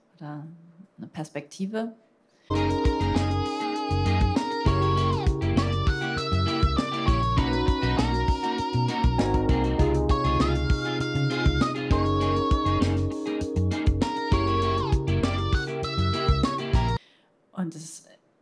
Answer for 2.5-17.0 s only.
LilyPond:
<<
  \new Staff \with { instrumentName = "Lead electric guitar" } { \time 4/4 \key ges \lydian \tempo 4 = 99 bes'8 bes'8 aes'2 bes'8 des''8~ | des''8 r8 d''8 ges''8 fes''4 d''8 des''8 | ces''8 ces''8 bes'2~ bes'8 r8 | r8 des''8 f''4 f''4 ees''8 des''8~ |
des''4 r2 bes'8 des''8~ | des''8 r8 d''8 ges''8 fes''4 des''8 bes'8 | }
  \new Staff \with { instrumentName = "Tine electric piano" } { \time 4/4 \key ges \lydian << { r1 | r1 | r2. aes''16 bes''8. | r1 |
r1 | r1 | } \\ { <des' ees' aes' bes'>2.~ <des' ees' aes' bes'>8 <des fes' g' bes'>8~ | <des fes' g' bes'>2.~ <des fes' g' bes'>8 r8 | <des' ees' ges' bes''>2. <c' ees' ges' bes'>4 | <c ees' f' aes'>2.~ <c ees' f' aes'>8 <des' ees' aes' bes'>8~ |
<des' ees' aes' bes'>2.~ <des' ees' aes' bes'>8 <des fes' g' bes'>8~ | <des fes' g' bes'>2.~ <des fes' g' bes'>8 r8 | } >> }
  \new Staff \with { instrumentName = "Clean electric guitar" } { \time 4/4 \key ges \lydian <bes ees' aes'>16 r8 <bes ees' aes'>16 <bes ees' aes'>16 r8 <bes ees' aes'>16 r8 <bes ees' aes'>16 r8. <bes fes' bes'>16 <bes fes' g'>16 | <bes fes' g'>16 r8 <bes fes' g'>16 <bes fes' g'>16 r8 <bes fes' g'>16 r8 <bes fes' g'>16 r8 <bes fes' g'>16 <bes fes' g'>16 r16 | <bes ees' ges'>16 r8 <bes ees' ges'>16 <bes ees' ges'>16 r8 <bes ees' ges'>16 r8 <bes ees' ges'>16 r8. <bes c' aes'>16 <bes c' ges'>16 | <c' f' aes'>16 r8 <c' f' aes'>16 <c' f' aes'>16 r8 <c' f' aes'>16 r8 <c' f' aes'>16 r8 <c' f' aes'>16 <bes ees' aes'>16 r16 |
<bes ees' aes'>16 r8 <bes ees' aes'>16 <bes ees' aes'>16 r8 <bes ees' aes'>16 r8 <bes ees' aes'>16 r8. <bes fes' bes'>16 <bes fes' g'>16 | <bes fes' g'>16 r8 <bes fes' g'>16 <bes fes' g'>16 r8 <bes fes' g'>16 r8 <bes fes' g'>16 r8 <bes fes' g'>16 <bes fes' g'>16 r16 | }
  \new Staff \with { instrumentName = "Fingered electric bass" } { \clef bass \time 4/4 \key ges \lydian ges,,8 r16 ges,,16 ges,,8 r8. ges,,16 ges,8 r8 ges,,8~ | ges,,8 r16 ges,,16 ges,,8 r8. ges,16 r16 des,16 r8 bes,,8 | ces,8 r16 ces,16 ces,8 r8. ces16 r16 ces,16 aes,,8 c,8 | des,8 r16 des,16 des,8 r8. des16 r16 des,16 r8 ges,,8~ |
ges,,8 r16 ges,,16 ges,,8 r8. ges,16 r16 ges,,16 r8 ges,,8~ | ges,,8 r16 ges,,16 r4 r16 ges,16 r16 des,16 r8 bes,,8 | }
  \new DrumStaff \with { instrumentName = "Drums" } \drummode { \time 4/4 hh16 hh16 <hh bd>16 hh16 sn16 hh16 hho16 hh16 hh16 hh16 hh16 <hh bd>16 sn16 hh16 <hh bd sn>16 hh16 | hh16 hh16 <hh bd>16 hh16 sn16 hh16 <hho bd>16 hh16 hh16 hh16 hh16 <hh bd>16 sn16 hh16 <hh bd>16 hh16 | <hh bd>16 hh16 <hh bd>16 hh16 sn16 <hh sn>16 <hho bd>16 hh16 hh16 hh16 hh16 <hh bd>16 sn16 <hh bd>16 <hh bd>16 hh16 | <hh bd>16 hh16 <hh bd>16 hh16 sn16 hh16 <hho bd>16 hh16 hh16 hh16 hh16 <hh bd>16 sn16 hh16 <hh bd sn>16 hh16 |
hh16 hh16 <hh bd>16 hh16 sn16 <hh sn>16 hho16 hh16 hh16 hh16 hh16 <hh bd>16 sn16 hh16 <hh bd sn>16 hh16 | hh16 hh16 <hh bd>16 hh16 sn16 hh16 <hho bd>16 hh16 hh16 hh16 hh16 <hh bd>16 sn16 hh16 <hh bd sn>16 hh16 | }
>>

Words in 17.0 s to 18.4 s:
Und es